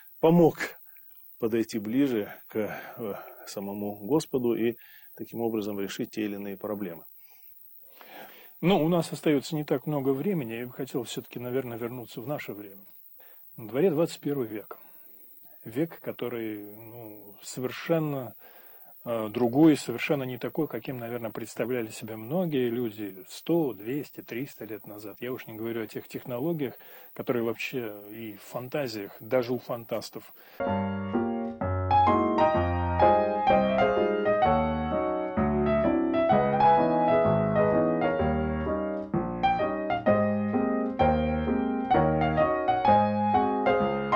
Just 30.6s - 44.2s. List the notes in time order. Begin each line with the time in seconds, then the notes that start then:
Already playing: A#4 C#5 F5
30.66 G2
31.13 A#3 F4 G4
31.61 F#2
31.91 G#5
32.06 G#3 A#3 D#4 E4 F#4 C6
32.38 D#5 G5 A#5
32.54 F2 F3
33.00 G3 G#3 D#4 F4 C5 D#5 G#5
33.47 C2 C5 D#5 G5
33.69 E5
33.78 G#4 C5 F5
33.96 G3 G#3 D#4 F4
34.25 D#5
34.42 D#2 A4 C#5 F#5
34.91 F#3 C#4 D#4
35.37 D2 F#3
35.66 E5
35.84 F#3 C4 D4 E4 D5
36.14 E5
36.29 C#2 C#3 B4 D#5 F#5
36.53 G5
36.60 B4 E5 G#5
36.77 E3 B3 C#4 D#4
37.08 G#4 B4 E5
37.25 G#1 G#2
37.55 G#4 B4 D#5
37.72 E3 B3 C#4 D#4
38.01 A#4 C#5 F5
38.19 D#2 G3
38.66 G3 C#4 D#4
39.14 A#1
39.43 G5
39.59 G3 C#4 D#4 D#5
39.90 F5
40.06 G#2 G4 C5 D#5
40.53 G#3 A#3 C4 G4
40.99 D#2 A#4 C5 G5
41.47 G#3 A#3 C4 G4
41.91 D#2 D#3 A#4 F#5
41.95 C#5
42.21 F5
42.37 C#4 D#4 F#4 D#5
42.68 F#5
42.85 G#2 C5 D#5 G#5
43.33 G#3 C4 F#4 F#5
43.66 G#4 C5 F5
43.80 C#2
44.12 C6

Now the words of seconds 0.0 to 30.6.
помог подойти ближе к э, самому Господу и таким образом решить те или иные проблемы. Ну, у нас остается не так много времени. Я бы хотел все-таки, наверное, вернуться в наше время. На дворе 21 век. Век, который ну, совершенно э, другой, совершенно не такой, каким, наверное, представляли себе многие люди 100, 200, 300 лет назад. Я уж не говорю о тех технологиях, которые вообще и в фантазиях, даже у фантастов,